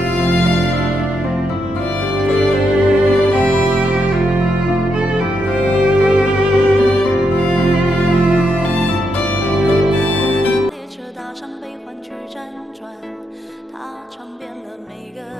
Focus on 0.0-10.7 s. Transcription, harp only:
0, 0, Header, 1, 2, 480
1, 0, Start_track
1, 0, Tempo, 526316
1, 1372, Time_signature, 7, 3, 24, 8
1, 9752, End_track
2, 0, Start_track
2, 0, Title_t, "Harp"
2, 0, Program_c, 0, 46
2, 0, Note_on_c, 0, 60, 81
2, 0, Note_on_c, 0, 64, 65
2, 0, Note_on_c, 0, 67, 67
2, 0, Note_on_c, 0, 69, 66
2, 169, Note_off_c, 0, 60, 0
2, 173, Note_on_c, 0, 60, 67
2, 417, Note_on_c, 0, 65, 68
2, 472, Note_off_c, 0, 64, 0
2, 656, Note_on_c, 0, 64, 75
2, 710, Note_off_c, 0, 65, 0
2, 728, Note_off_c, 0, 69, 0
2, 895, Note_on_c, 0, 62, 70
2, 1121, Note_off_c, 0, 67, 0
2, 1125, Note_off_c, 0, 60, 0
2, 1129, Note_on_c, 0, 60, 65
2, 1358, Note_off_c, 0, 64, 0
2, 1361, Note_on_c, 0, 64, 82
2, 1602, Note_on_c, 0, 65, 74
2, 1657, Note_off_c, 0, 64, 0
2, 1840, Note_on_c, 0, 67, 71
2, 2084, Note_on_c, 0, 69, 71
2, 2317, Note_off_c, 0, 67, 0
2, 2320, Note_on_c, 0, 67, 72
2, 2562, Note_off_c, 0, 60, 0
2, 2565, Note_on_c, 0, 60, 69
2, 2806, Note_on_c, 0, 59, 69
2, 2861, Note_off_c, 0, 60, 0
2, 3048, Note_on_c, 0, 60, 90
2, 3103, Note_off_c, 0, 59, 0
2, 3288, Note_on_c, 0, 64, 70
2, 3342, Note_off_c, 0, 65, 0
2, 3447, Note_off_c, 0, 62, 0
2, 3525, Note_off_c, 0, 60, 0
2, 3528, Note_on_c, 0, 60, 74
2, 3767, Note_on_c, 0, 65, 66
2, 3822, Note_off_c, 0, 64, 0
2, 4013, Note_on_c, 0, 64, 72
2, 4068, Note_off_c, 0, 65, 0
2, 4087, Note_off_c, 0, 69, 0
2, 4257, Note_on_c, 0, 62, 69
2, 4467, Note_off_c, 0, 67, 0
2, 4496, Note_off_c, 0, 60, 0
2, 4499, Note_on_c, 0, 60, 62
2, 4745, Note_off_c, 0, 64, 0
2, 4748, Note_on_c, 0, 64, 82
2, 4988, Note_on_c, 0, 65, 64
2, 5042, Note_off_c, 0, 64, 0
2, 5235, Note_on_c, 0, 67, 66
2, 5470, Note_on_c, 0, 69, 71
2, 5708, Note_off_c, 0, 67, 0
2, 5712, Note_on_c, 0, 67, 78
2, 5948, Note_off_c, 0, 60, 0
2, 5952, Note_on_c, 0, 60, 68
2, 6192, Note_on_c, 0, 59, 67
2, 6246, Note_off_c, 0, 60, 0
2, 6429, Note_on_c, 0, 60, 85
2, 6483, Note_off_c, 0, 59, 0
2, 6667, Note_on_c, 0, 64, 71
2, 6721, Note_off_c, 0, 65, 0
2, 6810, Note_off_c, 0, 62, 0
2, 6907, Note_off_c, 0, 60, 0
2, 6911, Note_on_c, 0, 60, 75
2, 7151, Note_on_c, 0, 65, 69
2, 7206, Note_off_c, 0, 64, 0
2, 7389, Note_on_c, 0, 64, 80
2, 7444, Note_off_c, 0, 65, 0
2, 7473, Note_off_c, 0, 69, 0
2, 7627, Note_on_c, 0, 62, 73
2, 7857, Note_off_c, 0, 60, 0
2, 7859, Note_off_c, 0, 67, 0
2, 7860, Note_on_c, 0, 60, 69
2, 8095, Note_off_c, 0, 64, 0
2, 8099, Note_on_c, 0, 64, 93
2, 8335, Note_on_c, 0, 65, 70
2, 8390, Note_off_c, 0, 64, 0
2, 8581, Note_on_c, 0, 67, 76
2, 8820, Note_on_c, 0, 69, 77
2, 9058, Note_off_c, 0, 67, 0
2, 9061, Note_on_c, 0, 67, 77
2, 9292, Note_off_c, 0, 60, 0
2, 9295, Note_on_c, 0, 60, 70
2, 9537, Note_on_c, 0, 59, 70
2, 9592, Note_off_c, 0, 60, 0
2, 9752, Note_off_c, 0, 59, 0
2, 9752, Note_off_c, 0, 62, 0
2, 9752, Note_off_c, 0, 65, 0
2, 9752, Note_off_c, 0, 67, 0
2, 9752, Note_off_c, 0, 69, 0
2, 9752, End_track
0, 0, End_of_file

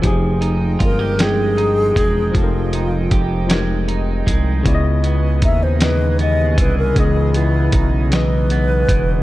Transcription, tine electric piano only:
0, 0, Header, 1, 2, 480
1, 0, Start_track
1, 0, Tempo, 769231
1, 25, Time_signature, 6, 3, 24, 8
1, 5753, End_track
2, 0, Start_track
2, 0, Title_t, "Tine electric piano"
2, 0, Program_c, 0, 4
2, 0, Control_c, 0, 64, 127
2, 10, Note_on_c, 0, 53, 90
2, 23, Note_on_c, 0, 63, 81
2, 32, Note_on_c, 0, 67, 79
2, 34, Control_c, 0, 64, 0
2, 45, Note_on_c, 0, 68, 99
2, 144, Control_c, 0, 64, 127
2, 682, Note_off_c, 0, 53, 0
2, 689, Note_off_c, 0, 63, 0
2, 693, Note_off_c, 0, 67, 0
2, 699, Note_off_c, 0, 68, 0
2, 731, Note_on_c, 0, 53, 58
2, 740, Note_on_c, 0, 63, 52
2, 751, Note_on_c, 0, 79, 58
2, 762, Note_on_c, 0, 70, 67
2, 1402, Note_off_c, 0, 53, 0
2, 1407, Note_off_c, 0, 63, 0
2, 1413, Note_off_c, 0, 79, 0
2, 1418, Note_off_c, 0, 70, 0
2, 1445, Note_on_c, 0, 53, 77
2, 1459, Note_on_c, 0, 63, 65
2, 1470, Note_on_c, 0, 67, 62
2, 1478, Note_on_c, 0, 69, 66
2, 1512, Note_off_c, 0, 69, 0
2, 1519, Note_on_c, 0, 70, 82
2, 2119, Note_off_c, 0, 53, 0
2, 2126, Note_off_c, 0, 63, 0
2, 2132, Note_off_c, 0, 67, 0
2, 2156, Note_off_c, 0, 70, 0
2, 2166, Note_on_c, 0, 53, 70
2, 2176, Note_on_c, 0, 63, 71
2, 2185, Note_on_c, 0, 67, 70
2, 2197, Note_on_c, 0, 70, 84
2, 2840, Note_off_c, 0, 53, 0
2, 2845, Note_off_c, 0, 63, 0
2, 2850, Note_off_c, 0, 67, 0
2, 2856, Note_off_c, 0, 70, 0
2, 2889, Note_on_c, 0, 49, 91
2, 2901, Note_on_c, 0, 59, 85
2, 2912, Note_on_c, 0, 64, 83
2, 2914, Control_c, 0, 64, 0
2, 2922, Note_on_c, 0, 74, 83
2, 2954, Note_off_c, 0, 74, 0
2, 2962, Note_on_c, 0, 75, 103
2, 3018, Control_c, 0, 64, 127
2, 3561, Note_off_c, 0, 49, 0
2, 3568, Note_off_c, 0, 59, 0
2, 3573, Note_off_c, 0, 64, 0
2, 3598, Note_off_c, 0, 75, 0
2, 3607, Note_on_c, 0, 49, 68
2, 3618, Note_on_c, 0, 59, 57
2, 3627, Note_on_c, 0, 63, 56
2, 3639, Note_on_c, 0, 75, 73
2, 4281, Note_off_c, 0, 49, 0
2, 4286, Note_off_c, 0, 59, 0
2, 4291, Note_off_c, 0, 63, 0
2, 4297, Note_off_c, 0, 75, 0
2, 4337, Note_on_c, 0, 49, 82
2, 4348, Note_on_c, 0, 59, 75
2, 4359, Note_on_c, 0, 63, 53
2, 4366, Note_on_c, 0, 75, 83
2, 4393, Note_off_c, 0, 63, 0
2, 4399, Note_on_c, 0, 52, 81
2, 5005, Note_off_c, 0, 49, 0
2, 5011, Note_off_c, 0, 59, 0
2, 5020, Note_off_c, 0, 75, 0
2, 5036, Note_off_c, 0, 52, 0
2, 5053, Note_on_c, 0, 49, 63
2, 5064, Note_on_c, 0, 59, 61
2, 5073, Note_on_c, 0, 52, 56
2, 5086, Note_on_c, 0, 75, 72
2, 5723, Note_off_c, 0, 49, 0
2, 5729, Note_off_c, 0, 59, 0
2, 5734, Note_off_c, 0, 52, 0
2, 5740, Note_off_c, 0, 75, 0
2, 5753, End_track
0, 0, End_of_file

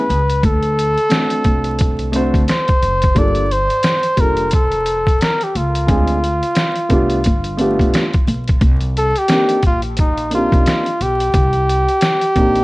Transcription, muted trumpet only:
0, 0, Header, 1, 2, 480
1, 0, Start_track
1, 0, Tempo, 681818
1, 306, Time_signature, 4, 2, 24, 8
1, 8897, End_track
2, 0, Start_track
2, 0, Title_t, "Muted trumpet"
2, 0, Program_c, 0, 59
2, 0, Note_on_c, 0, 71, 94
2, 311, Note_off_c, 0, 71, 0
2, 316, Note_on_c, 0, 69, 112
2, 1542, Note_off_c, 0, 69, 0
2, 1759, Note_on_c, 0, 72, 104
2, 2240, Note_on_c, 0, 74, 103
2, 2251, Note_off_c, 0, 72, 0
2, 2478, Note_on_c, 0, 72, 111
2, 2488, Note_off_c, 0, 74, 0
2, 2960, Note_on_c, 0, 70, 96
2, 2971, Note_off_c, 0, 72, 0
2, 3193, Note_off_c, 0, 70, 0
2, 3200, Note_on_c, 0, 69, 99
2, 3679, Note_on_c, 0, 70, 91
2, 3689, Note_off_c, 0, 69, 0
2, 3826, Note_on_c, 0, 67, 79
2, 3836, Note_off_c, 0, 70, 0
2, 3920, Note_on_c, 0, 65, 91
2, 3930, Note_off_c, 0, 67, 0
2, 5832, Note_off_c, 0, 65, 0
2, 6320, Note_on_c, 0, 69, 115
2, 6464, Note_on_c, 0, 67, 109
2, 6474, Note_off_c, 0, 69, 0
2, 6793, Note_off_c, 0, 67, 0
2, 6804, Note_on_c, 0, 65, 91
2, 6908, Note_off_c, 0, 65, 0
2, 7040, Note_on_c, 0, 63, 90
2, 7257, Note_off_c, 0, 63, 0
2, 7281, Note_on_c, 0, 65, 95
2, 7759, Note_on_c, 0, 67, 107
2, 7769, Note_off_c, 0, 65, 0
2, 8897, Note_off_c, 0, 67, 0
2, 8897, End_track
0, 0, End_of_file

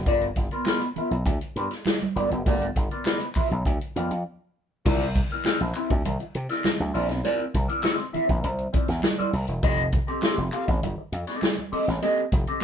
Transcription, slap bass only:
0, 0, Header, 1, 3, 480
1, 0, Start_track
1, 0, Tempo, 597610
1, 50, Time_signature, 4, 2, 24, 8
1, 10147, End_track
2, 0, Start_track
2, 0, Title_t, "Slap bass"
2, 0, Program_c, 0, 36
2, 52, Note_on_c, 0, 31, 107
2, 235, Note_off_c, 0, 31, 0
2, 291, Note_on_c, 0, 31, 80
2, 383, Note_off_c, 0, 31, 0
2, 891, Note_on_c, 0, 35, 83
2, 984, Note_off_c, 0, 35, 0
2, 1008, Note_on_c, 0, 38, 96
2, 1102, Note_off_c, 0, 38, 0
2, 1251, Note_on_c, 0, 43, 91
2, 1344, Note_off_c, 0, 43, 0
2, 1733, Note_on_c, 0, 31, 83
2, 1826, Note_off_c, 0, 31, 0
2, 1856, Note_on_c, 0, 30, 85
2, 1948, Note_off_c, 0, 30, 0
2, 1978, Note_on_c, 0, 31, 108
2, 2161, Note_off_c, 0, 31, 0
2, 2218, Note_on_c, 0, 31, 88
2, 2310, Note_off_c, 0, 31, 0
2, 2821, Note_on_c, 0, 35, 97
2, 2912, Note_off_c, 0, 35, 0
2, 2938, Note_on_c, 0, 38, 87
2, 3030, Note_off_c, 0, 38, 0
2, 3179, Note_on_c, 0, 41, 96
2, 3271, Note_off_c, 0, 41, 0
2, 3301, Note_on_c, 0, 41, 91
2, 3392, Note_off_c, 0, 41, 0
2, 3903, Note_on_c, 0, 36, 113
2, 4177, Note_off_c, 0, 36, 0
2, 4502, Note_on_c, 0, 34, 80
2, 4593, Note_off_c, 0, 34, 0
2, 4745, Note_on_c, 0, 38, 91
2, 4835, Note_off_c, 0, 38, 0
2, 4861, Note_on_c, 0, 36, 103
2, 4952, Note_off_c, 0, 36, 0
2, 5101, Note_on_c, 0, 48, 88
2, 5192, Note_off_c, 0, 48, 0
2, 5462, Note_on_c, 0, 38, 92
2, 5552, Note_off_c, 0, 38, 0
2, 5579, Note_on_c, 0, 34, 99
2, 5695, Note_off_c, 0, 34, 0
2, 5695, Note_on_c, 0, 35, 85
2, 5788, Note_off_c, 0, 35, 0
2, 6061, Note_on_c, 0, 36, 93
2, 6152, Note_off_c, 0, 36, 0
2, 6661, Note_on_c, 0, 34, 93
2, 6752, Note_off_c, 0, 34, 0
2, 6776, Note_on_c, 0, 36, 100
2, 6960, Note_off_c, 0, 36, 0
2, 7135, Note_on_c, 0, 40, 104
2, 7227, Note_off_c, 0, 40, 0
2, 7494, Note_on_c, 0, 36, 95
2, 7587, Note_off_c, 0, 36, 0
2, 7616, Note_on_c, 0, 28, 82
2, 7708, Note_off_c, 0, 28, 0
2, 7736, Note_on_c, 0, 29, 114
2, 8010, Note_off_c, 0, 29, 0
2, 8334, Note_on_c, 0, 29, 84
2, 8426, Note_off_c, 0, 29, 0
2, 8580, Note_on_c, 0, 33, 90
2, 8670, Note_off_c, 0, 33, 0
2, 8696, Note_on_c, 0, 31, 95
2, 8787, Note_off_c, 0, 31, 0
2, 8935, Note_on_c, 0, 41, 99
2, 9026, Note_off_c, 0, 41, 0
2, 9540, Note_on_c, 0, 33, 96
2, 9629, Note_off_c, 0, 33, 0
2, 9898, Note_on_c, 0, 29, 101
2, 9988, Note_off_c, 0, 29, 0
2, 10147, End_track
3, 0, Start_track
3, 0, Title_t, "Muted slap bass strokes"
3, 772, Note_on_c, 9, 29, 44
3, 852, Note_off_c, 9, 29, 0
3, 2700, Note_on_c, 9, 29, 47
3, 2781, Note_off_c, 9, 29, 0
3, 6541, Note_on_c, 9, 29, 48
3, 6622, Note_off_c, 9, 29, 0
3, 9418, Note_on_c, 9, 29, 55
3, 9498, Note_off_c, 9, 29, 0
3, 10147, End_track
0, 0, End_of_file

